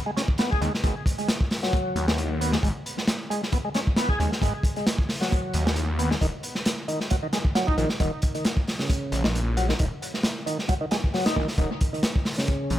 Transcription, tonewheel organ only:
0.06 0.11 G#3 loud
0.17 0.22 C#4 loud
0.39 0.50 B3 medium
0.51 0.61 G#4 loud
0.61 0.73 G#3 loud
0.83 0.95 G#3 medium
1.18 1.28 G#3 medium
1.63 2.06 F#3 medium
2.08 2.12 G#3 medium
2.41 2.51 B3 medium
2.53 2.57 G#3 medium
2.63 2.68 G#3 medium
3.30 3.42 G#3 loud
3.53 3.58 B3 medium
3.65 3.69 G#3 loud
3.75 3.80 C#4 loud
3.97 4.09 B3 medium
4.09 4.19 G#4 loud
4.20 4.31 G#3 loud
4.42 4.53 G#3 medium
4.77 4.86 G#3 medium
5.21 5.65 F#3 medium
5.66 5.71 G#3 medium
5.99 6.10 B3 medium
6.11 6.15 G#3 medium
6.21 6.27 D#3 medium
6.88 7.00 D#3 loud
7.11 7.16 F#3 medium
7.23 7.27 D#3 loud
7.33 7.38 G#3 loud
7.55 7.67 F#3 medium
7.67 7.77 D#4 loud
7.78 7.89 D#3 loud
8.00 8.12 D#3 medium
8.35 8.44 D#3 medium
8.80 9.23 C#3 medium
9.24 9.29 D#3 medium
9.57 9.68 F#3 medium
9.69 9.74 D#3 medium
9.80 9.85 D#3 medium
10.46 10.58 D#3 loud
10.69 10.74 F#3 medium
10.81 10.86 D#3 loud
10.91 10.97 G#3 loud
11.14 11.25 F#3 medium
11.26 11.35 D#4 loud
11.36 11.47 D#3 loud
11.58 11.70 D#3 medium
11.93 12.03 D#3 medium
12.38 12.78 C#3 medium

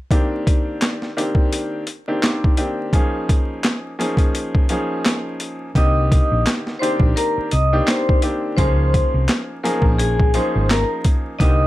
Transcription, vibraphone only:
5.76 6.42 D#5 loud
5.76 6.43 D#6 medium
6.79 6.98 C5 medium
6.79 6.99 C6 medium
7.16 7.48 A#4 medium
7.16 7.49 A#5 medium
7.52 7.84 D#5 medium
7.52 7.84 D#6 medium
7.86 8.19 C5 medium
7.86 8.19 C6 medium
8.57 9.24 C5 loud
8.57 9.24 C6 medium
9.63 9.82 A#4 medium
9.63 9.82 A#5 medium
9.99 10.31 G#4 medium
9.99 10.31 G#5 medium
10.34 10.66 C5 medium
10.34 10.67 C6 medium
10.70 11.01 A#4 medium
10.70 11.02 A#5 medium
11.39 11.66 D#5 loud
11.39 11.66 D#6 medium

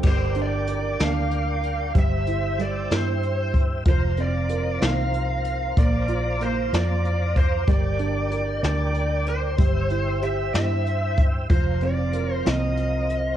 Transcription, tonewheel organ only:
0.04 1.93 A#4 medium
0.04 1.93 D5 medium
0.04 1.93 G5 medium
0.04 1.93 D6 medium
1.94 3.84 C5 medium
1.94 3.84 E5 medium
1.94 3.84 G5 medium
1.94 3.84 E6 medium
3.85 7.64 C5 medium
3.85 7.64 F5 medium
3.85 7.64 A#5 medium
5.78 9.56 D6 medium
7.69 9.58 A#4 medium
7.69 9.58 D5 medium
7.69 11.47 G5 medium
9.59 13.36 C5 medium
9.59 11.48 E5 medium
9.59 11.48 E6 medium
11.49 13.36 F5 medium
11.49 13.36 A#5 medium

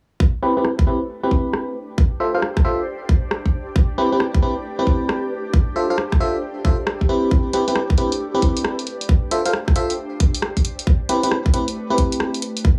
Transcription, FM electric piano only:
0.43 0.54 C4 medium
0.43 0.54 E4 medium
0.43 0.54 G4 medium
0.43 0.54 B4 loud
0.57 0.69 C4 medium
0.57 0.69 E4 medium
0.57 0.69 G4 medium
0.57 0.69 B4 medium
0.87 0.99 C4 medium
0.87 0.99 E4 medium
0.87 0.99 G4 medium
0.87 0.99 B4 medium
1.23 1.75 C4 medium
1.23 1.75 E4 medium
1.23 1.75 G4 medium
1.23 1.75 B4 medium
2.20 2.31 F4 medium
2.20 2.31 A4 medium
2.20 2.31 C5 medium
2.20 2.31 E5 medium
2.35 2.41 F4 medium
2.35 2.41 A4 medium
2.35 2.41 C5 medium
2.35 2.41 F5 medium
2.65 2.82 F4 medium
2.65 2.82 A4 medium
2.65 2.82 C5 medium
2.65 2.82 E5 loud
3.98 4.10 C4 medium
3.98 4.10 E4 medium
3.98 4.10 G4 medium
3.98 4.10 B4 loud
4.12 4.25 C4 medium
4.12 4.25 E4 medium
4.12 4.25 G4 medium
4.12 4.25 B4 medium
4.42 4.54 C4 medium
4.42 4.54 E4 medium
4.42 4.54 G4 medium
4.42 4.54 B4 medium
4.79 5.30 C4 medium
4.79 5.30 E4 medium
4.79 5.30 G4 medium
4.79 5.30 B4 medium
5.76 5.87 F4 medium
5.76 5.87 A4 medium
5.76 5.87 C5 medium
5.76 5.87 E5 medium
5.90 5.97 F4 medium
5.90 5.97 A4 medium
5.90 5.97 C5 medium
5.90 5.97 F5 medium
6.20 6.37 F4 medium
6.20 6.37 A4 medium
6.20 6.37 C5 medium
6.20 6.37 E5 loud
6.65 6.77 F4 medium
6.65 6.77 A4 medium
6.65 6.77 C5 medium
6.65 6.77 E5 medium
7.09 7.52 C4 medium
7.09 7.52 E4 medium
7.09 7.52 G4 medium
7.09 7.52 B4 medium
7.54 7.65 C4 medium
7.54 7.65 E4 medium
7.54 7.65 G4 medium
7.54 7.65 B4 loud
7.68 7.80 C4 medium
7.68 7.80 E4 medium
7.68 7.80 G4 medium
7.68 7.80 B4 medium
7.98 8.10 C4 medium
7.98 8.10 E4 medium
7.98 8.10 G4 medium
7.98 8.10 B4 medium
8.35 8.86 C4 medium
8.35 8.86 E4 medium
8.35 8.86 G4 medium
8.35 8.86 B4 medium
9.31 9.42 F4 medium
9.31 9.42 A4 medium
9.31 9.42 C5 medium
9.31 9.42 E5 medium
9.46 9.52 F4 medium
9.46 9.52 A4 medium
9.46 9.52 C5 medium
9.46 9.52 F5 medium
9.76 9.93 F4 loud
9.76 9.93 A4 medium
9.76 9.93 C5 medium
9.76 9.93 E5 loud
11.09 11.21 C4 medium
11.09 11.21 E4 medium
11.09 11.21 G4 medium
11.09 11.21 B4 loud
11.24 11.36 C4 medium
11.24 11.36 E4 medium
11.24 11.36 G4 medium
11.24 11.36 B4 medium
11.54 11.65 C4 medium
11.54 11.65 E4 medium
11.54 11.65 G4 medium
11.54 11.65 B4 medium
11.90 12.42 C4 medium
11.90 12.42 E4 medium
11.90 12.42 G4 medium
11.90 12.42 B4 medium

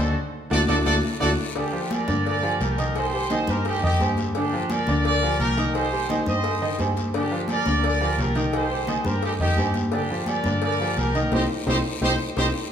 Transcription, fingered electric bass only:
0.00 0.14 D2 loud
0.51 0.64 D2 loud
0.69 0.82 D2 loud
0.87 0.99 D2 loud
1.22 1.34 D2 loud
2.08 2.57 G2 loud
2.61 3.42 C2 medium
3.48 3.80 G2 medium
3.83 3.99 F2 medium
4.01 4.82 G2 loud
4.87 5.36 D2 loud
5.39 6.21 C2 medium
6.27 6.75 G2 medium
6.79 7.61 G2 medium
7.66 8.15 D2 loud
8.18 9.00 C2 medium
9.05 9.38 G2 loud
9.39 9.56 F2 medium
9.57 10.39 G2 loud
10.45 10.94 G2 loud
10.97 11.30 C2 loud
11.32 11.45 C2 loud
11.67 11.80 C2 loud
12.01 12.15 C2 loud
12.37 12.50 C2 loud

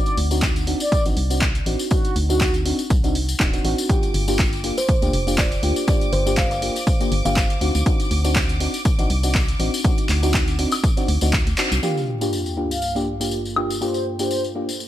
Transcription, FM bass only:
0.18 0.75 D2 loud
1.06 1.14 A1 medium
1.17 1.61 C2 loud
1.66 1.76 A1 medium
2.16 2.73 D2 loud
2.90 3.35 C2 medium
3.40 3.59 D1 medium
3.65 3.75 A1 loud
4.14 4.72 G1 loud
5.02 5.10 D2 medium
5.13 5.58 F1 loud
5.63 5.73 D2 medium
6.13 6.70 G1 loud
7.12 7.22 G1 loud
7.25 7.57 G1 medium
7.61 7.71 D2 medium
7.75 7.83 D2 medium
8.11 8.68 D2 loud
8.99 9.07 A1 medium
9.10 9.55 C2 loud
9.60 9.70 A1 medium
10.09 10.67 D2 loud
11.08 11.18 D2 loud
11.22 11.46 D2 medium
11.47 11.55 D2 medium
11.72 11.80 C2 medium

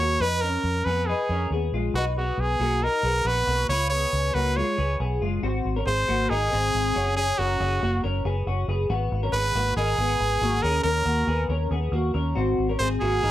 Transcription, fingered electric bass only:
0.00 0.16 D#2 medium
0.20 0.56 F2 loud
0.64 0.82 F2 loud
0.86 1.13 F2 medium
1.29 1.47 F2 medium
1.51 1.69 D#2 medium
1.72 1.91 A#1 medium
1.94 2.30 B1 loud
2.38 2.56 B1 loud
2.60 2.87 B1 loud
3.03 3.21 B1 medium
3.25 3.43 A#1 loud
3.47 3.65 B1 medium
3.69 4.05 C#2 loud
4.13 4.31 C#2 loud
4.34 4.61 C#2 medium
4.78 4.96 C#2 medium
5.00 5.18 B1 medium
5.21 5.39 F#1 medium
5.43 5.61 G#1 loud
5.65 5.83 G#1 medium
5.87 6.04 G#1 loud
6.08 6.26 G#1 medium
6.31 6.48 G#1 loud
6.53 6.70 G#1 loud
6.75 6.92 G#1 loud
6.96 7.31 F#1 loud
7.39 7.56 F#1 loud
7.60 7.78 F#1 loud
7.82 8.00 F#1 loud
8.04 8.21 F#1 loud
8.25 8.43 F#1 loud
8.47 8.65 F#1 loud
8.68 8.86 F#1 loud
8.90 9.08 G#1 loud
9.12 9.30 G#1 loud
9.32 9.51 G#1 loud
9.55 9.73 G#1 loud
9.76 9.94 G#1 loud
9.98 10.16 G#1 loud
10.20 10.38 G#1 loud
10.41 10.59 G#1 loud
10.63 10.81 D#2 loud
10.84 11.02 D#2 loud
11.06 11.24 D#2 loud
11.27 11.46 D#2 loud
11.49 11.67 D#2 loud
11.71 11.89 D#2 loud
11.92 12.10 D#2 loud
12.14 12.33 D#2 loud
12.37 12.55 G#1 loud
12.58 12.76 G#1 medium
12.80 12.98 G#1 loud
13.02 13.19 G#1 loud
13.24 13.31 G#1 loud

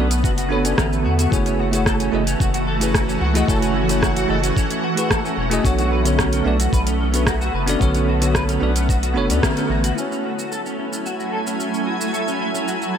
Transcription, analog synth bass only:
0.00 0.25 B1 loud
0.24 0.74 F#1 medium
0.78 1.06 A1 medium
1.05 1.27 E2 medium
1.32 2.09 F#1 loud
2.13 2.36 F#1 loud
2.40 3.18 F#1 medium
3.21 3.44 C#2 medium
3.48 4.26 F#1 loud
4.29 4.52 F#1 loud
5.37 5.60 E1 medium
5.64 6.42 B1 loud
6.46 6.68 B1 loud
6.73 7.50 B1 medium
7.54 7.76 F#1 medium
7.81 8.58 B1 loud
8.62 9.17 B1 medium
9.16 9.31 F#1 medium
9.30 9.41 D2 loud
9.70 9.92 A1 medium

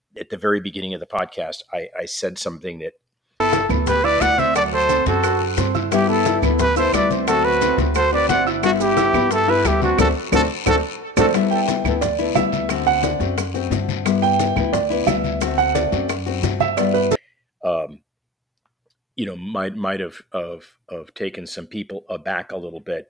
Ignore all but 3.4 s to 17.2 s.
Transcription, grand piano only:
3.40 3.50 B5 medium
3.52 3.67 E4 medium
3.52 3.67 E5 medium
3.52 3.67 E6 medium
3.69 3.98 B3 medium
3.69 3.98 B4 medium
3.69 3.98 B5 medium
4.04 4.32 E4 medium
4.04 4.32 E5 medium
4.04 4.32 E6 medium
4.38 4.52 C4 medium
4.38 4.52 C5 medium
4.38 4.52 C6 medium
4.55 4.83 F#3 medium
4.55 4.83 F#4 medium
4.55 4.84 F#5 medium
4.89 5.17 C4 medium
4.89 5.17 C5 medium
4.89 5.17 C6 medium
5.23 5.51 F#4 medium
5.23 5.51 F#5 medium
5.23 5.52 F#6 medium
5.57 5.71 C4 medium
5.57 5.71 C5 medium
5.57 5.71 C6 medium
5.74 6.02 E4 medium
5.74 6.03 E5 medium
5.74 6.03 E6 medium
6.09 6.23 B3 medium
6.09 6.23 B4 medium
6.09 6.23 B5 medium
6.26 6.40 E4 medium
6.26 6.40 E5 medium
6.26 6.40 E6 medium
6.43 6.71 B3 medium
6.43 6.71 B4 medium
6.43 6.71 B5 medium
6.77 7.04 E4 medium
6.77 7.05 E5 medium
6.77 7.05 E6 medium
7.10 7.24 C4 medium
7.10 7.25 C5 medium
7.10 7.25 C6 medium
7.27 7.55 F#3 medium
7.27 7.55 F#4 medium
7.27 7.56 F#5 medium
7.61 7.89 C4 medium
7.61 7.89 C5 medium
7.61 7.89 C6 medium
7.95 8.23 F#4 medium
7.95 8.23 F#5 medium
7.95 8.24 F#6 medium
8.29 8.43 C4 medium
8.29 8.43 C5 medium
8.29 8.44 C6 medium
8.46 8.74 E4 medium
8.46 8.74 E5 medium
8.46 8.74 E6 medium
8.80 8.94 B3 medium
8.80 8.94 B4 medium
8.80 8.94 B5 medium
8.97 9.11 E4 medium
8.97 9.11 E5 medium
8.97 9.11 E6 medium
9.14 9.42 B3 medium
9.14 9.42 B4 medium
9.14 9.42 B5 medium
9.48 9.76 E4 medium
9.48 9.76 E5 medium
9.48 9.76 E6 medium
9.82 9.96 C4 medium
9.82 9.96 C5 medium
9.82 9.96 C6 medium
9.99 10.10 A4 medium
9.99 10.10 C5 medium
9.99 10.10 D5 medium
10.32 10.43 A4 medium
10.32 10.43 C5 loud
10.32 10.43 D5 medium
10.66 10.77 A4 loud
10.66 10.77 C5 loud
10.66 10.77 D5 medium
11.17 11.28 A4 medium
11.17 11.28 C5 medium
11.17 11.28 D5 medium
11.51 11.98 G5 medium
12.01 12.33 D5 medium
12.35 12.83 E5 medium
12.87 13.03 F#5 loud
13.04 13.35 D5 medium
14.22 14.70 G5 loud
14.73 15.05 D5 medium
15.07 15.55 E5 medium
15.58 15.75 F#5 loud
15.75 16.07 D5 medium
16.61 16.77 E5 medium
16.77 16.94 D5 medium
16.94 17.11 B4 medium
17.11 17.16 A4 medium

